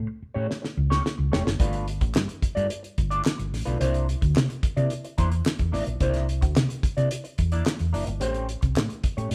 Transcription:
0.07 muted clean electric guitar stroke
0.22 muted fingered electric bass stroke
0.34 A2 A3 C#4 G4 C#5
0.49 muted clean electric guitar stroke, snare
0.62 muted clean electric guitar stroke, snare
0.77 C#2
0.90 A3 C#4 G4 C#5, snare
1.04 muted clean electric guitar stroke, snare
1.18 C#2, muted clean electric guitar stroke
1.32 A3 C#4 G4 C#5, snare
1.46 F#1, muted clean electric guitar stroke, snare
1.59 G1 A3 D4 F4 B4, kick, closed hi-hat
1.73 closed hi-hat
1.88 closed hi-hat
2.01 A1, muted clean electric guitar stroke, kick, closed hi-hat
2.14 G2, muted clean electric guitar stroke, snare, clap
2.28 muted clean electric guitar stroke, closed hi-hat
2.42 muted fingered electric bass stroke, kick, closed hi-hat
2.55 G2 A3 D4 F4 D5, closed hi-hat
2.69 muted clean electric guitar stroke, closed hi-hat
2.83 muted clean electric guitar stroke, closed hi-hat
2.98 G1, kick, closed hi-hat
3.10 A3 D4 F4 D5, closed hi-hat
3.24 muted clean electric guitar stroke, snare, clap
3.38 G1, muted clean electric guitar stroke, closed hi-hat
3.53 A1, snare, open hi-hat
3.65 B1 A3 D4 F4 B4, closed hi-hat
3.79 C2 A#3 D4 E4 C5, closed hi-hat
3.94 closed hi-hat
4.09 closed hi-hat
4.21 D2, muted clean electric guitar stroke, kick, closed hi-hat
4.35 C3, muted clean electric guitar stroke, snare, clap
4.49 muted clean electric guitar stroke, closed hi-hat
4.63 muted fingered electric bass stroke, kick, closed hi-hat
4.76 C3 A#3 D4 E4 D5, closed hi-hat
4.90 closed hi-hat
5.04 muted clean electric guitar stroke, closed hi-hat
5.18 E2 A#3 D4 E4 C5, kick, closed hi-hat
5.32 muted clean electric guitar stroke, closed hi-hat
5.45 muted clean electric guitar stroke, snare, clap
5.59 E2, muted clean electric guitar stroke, kick, closed hi-hat
5.72 A1 A#3 D4 E4 D5, snare, open hi-hat
5.86 A#1, muted clean electric guitar stroke, closed hi-hat
6.00 C2 A#3 D4 E4 C5, kick, closed hi-hat
6.14 snare, closed hi-hat
6.29 closed hi-hat
6.41 D2, muted clean electric guitar stroke, kick, closed hi-hat
6.55 C3, muted clean electric guitar stroke, snare, clap
6.69 muted clean electric guitar stroke, closed hi-hat
6.83 muted fingered electric bass stroke, kick, closed hi-hat
6.97 C3 A#3 D4 E4 D5, closed hi-hat
7.11 muted clean electric guitar stroke, closed hi-hat
7.24 muted clean electric guitar stroke, closed hi-hat
7.38 E2, kick, closed hi-hat
7.52 A#3 D4 E4 D5, closed hi-hat
7.66 muted clean electric guitar stroke, snare, clap
7.79 E2, muted clean electric guitar stroke, closed hi-hat
7.93 F#1 A#3 D4 E4 D5, open hi-hat
8.07 G1, muted clean electric guitar stroke, closed hi-hat
8.20 A1 A3 C#4 G4 C5, closed hi-hat
8.34 closed hi-hat
8.49 closed hi-hat
8.61 C2, muted clean electric guitar stroke, kick, closed hi-hat
8.75 A2, muted clean electric guitar stroke, snare, clap
8.89 muted clean electric guitar stroke, closed hi-hat
9.04 muted fingered electric bass stroke, kick, closed hi-hat
9.17 A2 A3 C#4 G4 C#5, closed hi-hat
9.31 closed hi-hat

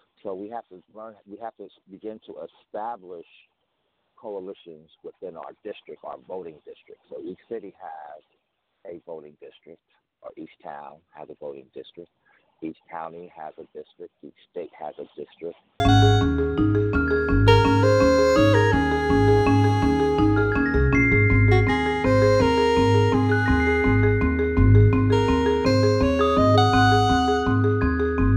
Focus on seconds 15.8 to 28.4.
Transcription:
Already playing: F6 G#6
15.85 G#1 C#4 F#5
16.02 G#4
16.21 D#2 C#4
16.38 G#4
16.58 G#1 D#4
16.75 G#4
16.93 D#2 C#4 F6
17.08 G#4 G#6
17.28 G#1 C#4
17.47 G#4 A#4
17.65 G#1 C#4
17.83 G#4 C5
18.00 D#2 C#4
18.19 G#4
18.36 G#1 D#4 C#5
18.54 G#4 A#4 G#6
18.72 D#2 C#4 G#4
18.91 G#4
19.09 G#1 C#4
19.28 G#4
19.46 G#1 C#4
19.64 G#4
19.82 D#2 C#4
20.00 G#4
20.18 G#1 D#4
20.36 G#4 F6
20.52 D#2 C#4 G#6
20.66 A#6
20.74 C2 G#4
20.93 A#1 C#4 C7
21.12 G#1 G#4
21.30 G#1 C4
21.48 F#4 G#4
21.67 D#2 C4 G#4 A#6
21.86 G#4
22.04 G#1 C4 C5
22.22 G#4
22.40 D#2 C4 A#4
22.58 G#4
22.76 G#1 C4
22.95 G#4
23.12 G#1 C4 G#4
23.29 G#4 F#6
23.46 D#2 C4 A#6
23.60 C7
23.67 G#4
23.84 G#1 C4
24.03 G#4
24.21 D#2 C4
24.39 G#4
24.57 G#1 C4
24.75 G#4
24.93 G#1 C4
25.10 G#4 A#4
25.28 D#2 C4
25.46 G#4
25.65 G#1 C4 C5
25.83 G#4
26.01 D#2 C4 C#5
26.19 G#4 D#6
26.37 G#1 C4 D#5
26.54 G#4 F#5
26.73 G#1 C4 F#6
26.92 G#4
27.09 D#2 C4
27.28 G#4
27.46 G#1 C4
27.64 G#4
27.81 D#2 C4 G#6
27.99 G#4
28.18 G#1 C4

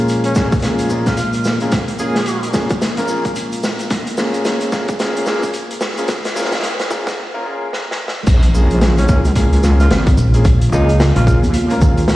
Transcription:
Already playing: A#2 F3 G#3 A#3 C#4 F4 G#4
0.08 closed hi-hat, shaker
0.24 C#4, closed hi-hat, shaker
0.35 A#3 C#4 F4 G#4, kick, snare, shaker
0.52 kick, closed hi-hat, shaker
0.54 closed hi-hat
0.59 closed hi-hat
0.62 A#3 C#4 F4 G#4, snare, closed hi-hat, shaker
0.79 closed hi-hat, shaker
0.90 A#3 C#4 F4 G#4, shaker
1.06 F4, kick, snare, closed hi-hat, shaker
1.17 F4, closed hi-hat, shaker
1.33 closed hi-hat, shaker
1.44 snare, shaker
1.60 A#3 C#4 F4 G#4, closed hi-hat, shaker
1.72 kick, snare, closed hi-hat, shaker
1.88 closed hi-hat, shaker
1.99 A#3 C#4 F4 G#4, shaker
2.15 snare, closed hi-hat, shaker
2.26 closed hi-hat, shaker
2.43 closed hi-hat, shaker
2.53 A#3 C#4 F4 G#4, kick, snare, shaker
2.69 kick, closed hi-hat, shaker
2.81 snare, closed hi-hat, shaker
2.97 A#3 C#4 F4 A#4, closed hi-hat, shaker
3.08 A#3 C#4 F4 G#4, shaker
3.25 kick, closed hi-hat, shaker
3.35 closed hi-hat, shaker
3.52 closed hi-hat, shaker
3.63 snare, shaker
3.79 closed hi-hat, shaker
3.90 kick, snare, closed hi-hat, shaker
4.07 closed hi-hat, shaker
4.17 A#3 C#4 F4 G#4, snare, shaker
4.34 closed hi-hat, shaker
4.45 snare, closed hi-hat, shaker
4.61 closed hi-hat, shaker
4.72 A#3 C#4 F4 G#4, kick, snare, shaker
4.88 kick, closed hi-hat, shaker
4.99 A#3 C#4 F4 G#4, snare, closed hi-hat, shaker
5.16 closed hi-hat, shaker
5.26 A#3 C#4 F4 G#4, snare, shaker
5.43 kick, closed hi-hat, shaker
5.54 closed hi-hat, shaker
5.71 closed hi-hat, shaker
5.81 snare, shaker
5.97 A#3 C#4 F4 G#4, closed hi-hat, shaker
6.08 kick, snare, closed hi-hat, shaker
6.25 snare, closed hi-hat, shaker
6.36 A#3 C#4 F4 G#4, snare, shaker
6.41 snare
6.45 snare
6.51 snare, closed hi-hat, shaker
6.54 snare
6.59 snare
6.63 snare, closed hi-hat, shaker
6.79 snare, closed hi-hat, shaker
6.90 A#3 C#4 F4 G#4, kick, snare, shaker
7.07 kick, snare, closed hi-hat, shaker
7.34 A#3 C#4 F4 A#4
7.45 A#3 C#4 F4 G#4
7.73 snare
7.91 snare
8.08 snare
8.26 A#1 C#3 G#3 A#3 F4, kick, closed hi-hat, crash, shaker
8.43 closed hi-hat, shaker
8.54 A#3 C#4 F4 G#4, shaker
8.70 A#1, closed hi-hat, shaker
8.81 snare, closed hi-hat, shaker
8.98 C#4, closed hi-hat, shaker
9.08 C#2 A#3 C#4 F4 G#4, kick, cross-stick, shaker
9.25 closed hi-hat, shaker
9.35 A#3 C#4 F4 G#4, kick, closed hi-hat, shaker
9.53 closed hi-hat, shaker
9.63 A#3 C#4 F4 G#4, cross-stick, snare, shaker
9.79 F4, closed hi-hat, shaker
9.90 G#1 F4, snare, closed hi-hat, shaker
10.07 kick, closed hi-hat, shaker
10.17 A#1, shaker
10.34 A#3 C#4 F4 G#4, closed hi-hat, shaker
10.45 kick, closed hi-hat, shaker
10.61 closed hi-hat, shaker
10.72 C#2 A#3 C#4 D#4 F4 G#4, shaker
10.89 closed hi-hat, shaker
11.00 snare, closed hi-hat, shaker
11.16 A#1 F4, closed hi-hat, shaker
11.27 A#3 C#4 F4 G#4, kick, shaker
11.43 D#2, closed hi-hat, shaker
11.54 closed hi-hat, shaker
11.70 A#3 C#4 F4 A#4, closed hi-hat, shaker
11.81 D#2 A#3 C#4 F4 G#4, kick, shaker
11.97 closed hi-hat, shaker
12.08 snare, closed hi-hat, shaker

